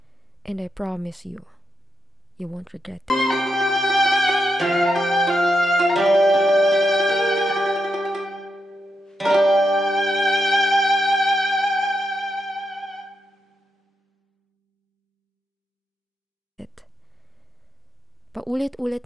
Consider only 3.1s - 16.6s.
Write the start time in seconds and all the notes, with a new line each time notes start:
Already playing: C3 C6
3.13 C5
3.19 C5
3.25 A#5
3.31 G4 G5
3.39 G4
3.47 G4
3.53 G4
3.60 G4
3.69 G4
3.76 G4
3.83 G4
3.90 G4
3.98 G4
4.05 G4
4.12 G4
4.29 G4
4.60 F3 F4 F5
4.87 A#5
4.95 G4 G5
5.27 F4 F5
5.79 F4
5.89 A#5
5.96 G3 G4 G5
6.00 G5
6.06 G4
6.14 G4
6.23 G4
6.29 G4
6.34 D4
6.39 G4
6.48 G4
6.56 G4
6.65 G4
6.71 G4
6.82 G4
6.89 G4
7.00 G4
7.09 G4 A#4
7.17 G4
7.27 G4
7.37 G4
7.47 G4 D5
7.56 G4
7.66 G4
7.76 G4
7.84 G4
7.94 G4
8.05 G4
8.15 G4
9.20 G3 A#5
9.25 D4 A#4
9.30 G4 G5
9.34 G4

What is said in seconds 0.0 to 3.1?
And I promise you, you won't regret